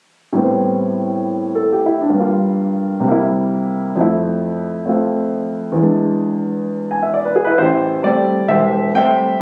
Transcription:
0.33 2.14 A2 soft
0.33 2.11 G3 soft
0.33 2.16 B3 soft
0.38 2.17 C4 soft
1.55 1.79 A4 soft
1.72 2.00 G4 soft
1.86 2.09 E4 soft
2.01 2.24 D4 soft
2.10 3.03 G2 soft
2.10 3.02 G3 soft
2.17 3.06 A#3 soft
2.17 3.08 F4 soft
3.00 3.93 C3 medium
3.00 3.95 G3 soft
3.08 3.97 A#3 soft
3.08 3.99 E4 medium
3.96 5.77 F2 medium
3.96 5.78 F3 soft
3.96 4.84 A3 soft
4.01 5.79 E4 medium
4.86 5.77 A3 soft
4.86 5.77 C4 soft
4.86 5.78 F4 soft
5.72 7.55 E2 soft
5.76 7.58 E3 soft
5.76 7.59 G#3 soft
5.83 7.61 D4 medium
6.91 7.04 G#5 soft
7.03 7.18 E5 soft
7.14 7.35 D5 soft
7.25 7.43 B4 soft
7.36 7.49 G#4 medium
7.44 7.59 E4 medium
7.44 7.57 B4 medium
7.58 7.97 A1 medium
7.58 8.46 E4 soft
7.58 8.05 G4 medium
7.58 8.05 C5 medium
8.03 8.35 G3 soft
8.03 8.35 A3 soft
8.03 8.35 C4 medium
8.03 8.49 G4 medium
8.03 8.50 D5 medium
8.48 8.88 E1 medium
8.48 9.36 G4 medium
8.48 8.96 C5 medium
8.48 8.90 E5 medium
8.94 9.26 G3 medium
8.94 9.26 A3 soft
8.94 9.27 C4 medium
8.94 9.37 C5 medium
8.94 9.38 E5 medium
8.94 9.36 G5 loud

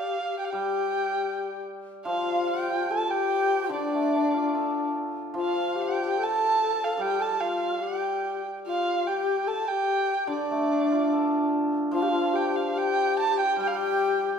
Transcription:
0.00 0.38 G4 medium
0.00 0.38 F5 medium
0.39 0.51 G4 medium
0.39 0.46 G5 medium
0.45 0.52 F5 medium
0.51 3.03 G3 medium
0.51 1.60 G4 medium
0.51 1.64 G5 medium
2.05 4.53 F3 medium
2.05 2.92 F4 medium
2.05 2.49 F5 medium
2.47 2.93 G5 medium
2.91 3.09 A4 medium
2.91 3.12 A5 loud
3.08 3.73 G4 medium
3.08 3.72 G5 loud
3.69 6.16 D3 medium
3.69 4.54 D4 medium
3.69 4.92 D5 medium
3.94 5.57 A3 soft
4.15 5.78 D4 medium
4.34 5.97 F4 soft
4.55 4.93 D4 medium
4.55 6.18 A4 soft
5.34 7.81 F3 medium
5.34 5.77 F4 medium
5.41 5.83 F5 medium
5.76 6.19 G4 medium
5.81 6.24 G5 medium
6.18 7.01 A4 medium
6.23 6.85 A5 loud
6.84 7.03 F5 medium
6.97 9.48 G3 medium
6.97 7.21 G4 medium
6.97 7.23 G5 loud
7.20 7.41 A4 medium
7.20 7.42 A5 loud
7.39 7.82 F4 medium
7.39 7.84 F5 medium
7.81 8.44 G4 medium
7.81 8.45 G5 medium
8.66 9.10 F4 medium
8.66 9.09 F5 medium
9.07 9.49 G4 medium
9.07 9.49 G5 medium
9.47 9.68 A4 medium
9.47 9.69 A5 loud
9.68 10.31 G4 medium
9.68 10.30 G5 loud
10.27 12.75 D3 medium
10.27 11.53 D4 medium
10.27 11.50 D5 medium
10.51 12.15 A3 medium
10.72 12.36 D4 medium
10.92 12.56 F4 medium
11.13 12.76 A4 medium
11.91 14.39 F3 medium
11.91 12.04 F4 loud
11.91 12.37 F5 medium
12.03 12.11 G4 medium
12.09 12.35 F4 loud
12.34 12.74 G4 medium
12.34 12.57 G5 medium
12.56 12.79 F5 medium
12.74 13.54 G4 medium
12.74 13.19 G5 loud
13.20 13.38 A5 loud
13.41 13.59 G5 loud
13.56 14.39 G3 medium
13.56 13.71 G4 medium
13.62 13.69 G5 loud
13.67 13.77 F5 medium
13.72 14.38 G4 loud
13.76 14.39 G5 medium

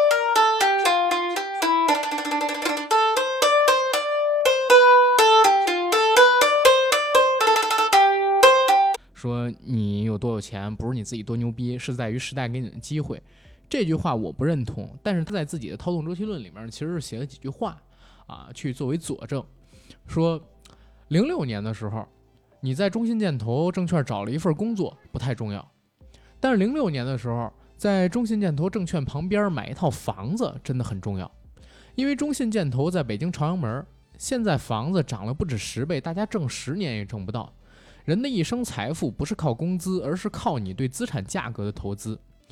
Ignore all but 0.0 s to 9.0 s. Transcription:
0.11 0.34 A#4 medium
0.36 0.61 A4 medium
0.61 0.84 G4 medium
0.85 1.09 F4 medium
1.11 1.36 F4 soft
1.36 1.62 G4 medium
1.62 1.85 E4 medium
1.88 1.93 D4 medium
1.95 2.01 D4 soft
2.03 2.09 D4 soft
2.11 2.17 D4 soft
2.18 2.24 D4 soft
2.25 2.30 D4 soft
2.31 2.38 D4 soft
2.41 2.46 D4 soft
2.49 2.53 D4 soft
2.54 2.60 D4 soft
2.62 2.65 D4 soft
2.62 2.69 F4 medium
2.69 2.75 D4 soft
2.77 2.83 D4 soft
2.91 3.14 A4 medium
3.17 3.42 C5 medium
3.42 3.65 D5 medium
3.68 3.91 C5 medium
3.93 4.40 D5 medium
4.45 4.67 C5 medium
4.70 5.18 B4 medium
5.19 5.41 A4 medium
5.44 5.67 G4 medium
5.67 5.91 F4 medium
5.92 6.16 A4 medium
6.17 6.41 B4 medium
6.41 6.65 D5 medium
6.65 6.89 C5 medium
6.92 7.14 D5 medium
7.15 7.39 C5 medium
7.41 7.46 A4 medium
7.47 7.55 A4 medium
7.56 7.61 A4 medium
7.62 7.69 A4 medium
7.71 7.77 A4 medium
7.78 7.86 A4 medium
7.93 8.40 G4 medium
8.43 8.67 C5 medium
8.68 8.92 G4 medium

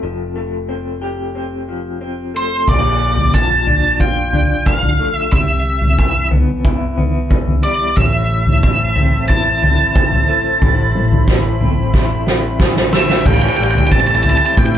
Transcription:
0.00 2.64 F1 medium
0.00 1.67 F3 soft
0.00 0.35 A3 soft
0.00 0.68 C4 soft
0.36 2.02 A3 soft
0.69 1.34 C4 soft
1.02 2.67 G4 soft
1.35 2.00 C4 soft
1.69 2.68 F3 soft
2.01 2.68 C4 soft
2.34 2.68 A3 soft
2.34 2.67 C5 soft
2.68 5.28 A#1 medium
2.68 4.33 A#2 medium
2.68 3.37 D5 medium
2.68 kick medium
2.68 floor tom medium
2.68 crash medium
3.17 floor tom medium
3.34 4.65 F3 soft
3.34 4.00 A5 medium
3.34 kick medium
3.67 4.32 D4 soft
3.67 floor tom medium
4.00 5.32 F4 medium
4.00 4.69 G5 medium
4.00 kick medium
4.33 5.32 D4 soft
4.33 floor tom medium
4.66 5.32 F3 medium
4.66 5.15 F5 medium
4.66 kick medium
4.83 floor tom medium
5.00 5.33 A3 soft
5.15 5.32 E5 medium
5.32 7.93 C2 medium
5.32 6.98 C3 soft
5.32 6.28 E5 medium
5.32 kick medium
5.32 floor tom medium
5.82 floor tom medium
5.98 7.30 E3 medium
5.98 kick medium
6.31 6.96 B3 medium
6.31 floor tom medium
6.65 9.29 E4 medium
6.65 kick medium
6.97 7.97 B3 soft
6.97 floor tom medium
7.30 8.62 E3 medium
7.30 kick medium
7.47 floor tom medium
7.63 7.97 G3 soft
7.63 7.97 D5 medium
7.96 10.57 A1 medium
7.96 10.61 A2 medium
7.96 13.22 E4 medium
7.96 13.22 A4 medium
7.96 13.22 C5 medium
7.96 9.25 E5 medium
7.96 10.59 A5 medium
7.96 kick medium
7.96 floor tom medium
8.46 floor tom medium
8.63 9.95 E3 medium
8.63 kick medium
8.96 9.62 C4 medium
8.96 floor tom medium
9.28 10.95 E4 medium
9.28 12.55 A5 medium
9.28 kick medium
9.62 11.28 C4 medium
9.62 floor tom medium
9.95 11.26 E3 medium
9.95 kick medium
10.12 floor tom medium
10.29 11.94 A3 medium
10.61 13.22 A1 medium
10.61 12.27 A2 medium
10.61 13.23 B5 medium
10.61 kick medium
10.61 floor tom medium
10.95 mid tom medium
11.11 floor tom medium
11.27 12.58 E3 medium
11.27 kick medium
11.27 snare medium
11.60 12.25 C4 medium
11.60 floor tom medium
11.60 mid tom medium
11.93 13.25 E4 medium
11.93 kick medium
11.93 snare soft
12.26 13.25 C4 medium
12.26 snare medium
12.59 13.25 E3 medium
12.59 kick medium
12.59 snare medium
12.76 snare medium
12.92 13.25 A3 medium
12.92 13.27 E5 medium
12.92 snare medium
13.09 snare medium
13.25 13.47 A1 medium
13.25 14.78 A2 medium
13.25 14.78 E4 medium
13.25 14.78 A4 medium
13.25 13.33 G5 medium
13.25 14.78 G5 medium
13.25 kick medium
13.25 floor tom medium
13.25 crash medium
13.34 13.41 G5 medium
13.42 13.48 G5 medium
13.49 13.56 G5 medium
13.57 13.80 A1 medium
13.57 14.78 G3 medium
13.57 13.63 G5 medium
13.64 13.70 G5 medium
13.71 13.78 G5 medium
13.75 13.86 G5 medium
13.75 floor tom medium
13.87 13.92 G5 medium
13.91 14.34 A1 medium
13.91 14.57 C4 medium
13.91 14.00 A5 medium
13.91 kick medium
14.00 14.07 A5 medium
14.07 14.15 A5 medium
14.15 14.23 A5 medium
14.23 14.78 E4 medium
14.23 14.29 A5 medium
14.23 floor tom medium
14.30 14.37 A5 medium
14.38 14.45 A5 medium
14.46 14.54 A5 medium
14.57 14.78 A2 medium
14.57 14.78 C4 medium
14.57 14.66 G5 medium
14.57 kick medium
14.66 14.74 G5 soft

